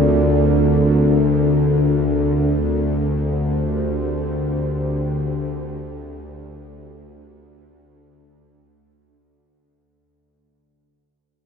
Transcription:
Already playing: D2 D3 C4 F4 A#4 D5
2.46 G4
2.65 C5

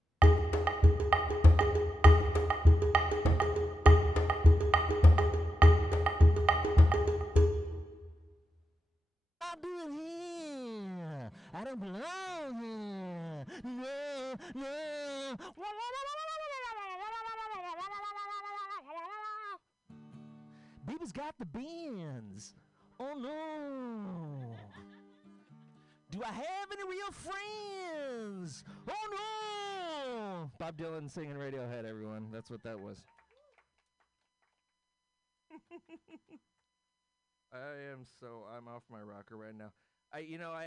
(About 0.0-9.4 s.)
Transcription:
0.22 bombo rim, bombo low, cowbell, djembe bass
0.38 djembe slap, djembe tone
0.53 cowbell, djembe slap
0.67 bombo rim
0.83 bombo low, cowbell, djembe bass
1.00 cowbell
1.13 bombo rim, djembe slap
1.29 cowbell, djembe tone
1.44 bombo low, djembe slap, djembe bass
1.59 bombo rim, cowbell
1.75 cowbell
2.04 bombo rim, bombo low, cowbell, djembe bass
2.20 djembe slap, djembe tone
2.35 cowbell, djembe slap
2.50 bombo rim
2.65 bombo low, cowbell, djembe bass
2.82 cowbell
2.95 bombo rim, djembe slap
3.11 cowbell, djembe tone
3.25 bombo low, djembe slap, djembe bass
3.40 bombo rim, cowbell
3.56 cowbell
3.71 djembe slap
3.86 bombo rim, bombo low, cowbell, djembe bass
4.01 djembe slap
4.16 cowbell, djembe slap
4.30 bombo rim
4.44 bombo low, cowbell, djembe bass
4.61 cowbell
4.74 bombo rim, djembe slap
4.89 cowbell, djembe tone
5.03 bombo low, djembe slap, djembe bass
5.18 bombo rim, cowbell
5.34 cowbell
5.48 djembe slap
5.62 bombo rim, bombo low, cowbell, djembe bass
5.78 djembe tone
5.92 cowbell, djembe slap
6.06 bombo rim, djembe slap
6.20 bombo rim, bombo low, cowbell, djembe bass
6.36 cowbell
6.49 bombo rim
6.63 bombo rim, cowbell, djembe slap, djembe tone
6.77 bombo rim, bombo low, djembe slap, djembe bass
6.92 bombo rim, cowbell
7.08 cowbell
7.21 bombo rim
7.36 bombo low, cowbell, djembe bass

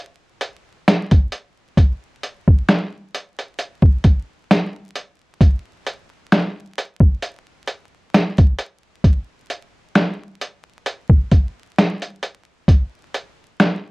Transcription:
0.41 closed hi-hat
0.88 finger snap, snare, closed hi-hat
1.11 kick, closed hi-hat
1.32 closed hi-hat
1.77 kick, closed hi-hat
2.23 closed hi-hat
2.48 kick
2.69 finger snap, snare, closed hi-hat
3.15 closed hi-hat
3.39 closed hi-hat
3.59 closed hi-hat
3.82 kick
4.04 kick, closed hi-hat
4.51 finger snap, snare, closed hi-hat
4.96 closed hi-hat
5.41 kick, closed hi-hat
5.87 closed hi-hat
6.32 finger snap, snare, closed hi-hat
6.78 closed hi-hat
7.00 kick
7.22 closed hi-hat
7.67 closed hi-hat
8.14 finger snap, snare, closed hi-hat
8.38 kick, closed hi-hat
8.59 closed hi-hat
9.04 kick, closed hi-hat
9.50 closed hi-hat
9.95 finger snap, snare, closed hi-hat
10.41 closed hi-hat
10.86 closed hi-hat
11.10 kick
11.31 kick, closed hi-hat
11.78 finger snap, snare, closed hi-hat
12.02 closed hi-hat
12.23 closed hi-hat
12.68 kick, closed hi-hat
13.14 closed hi-hat
13.60 finger snap, snare, closed hi-hat

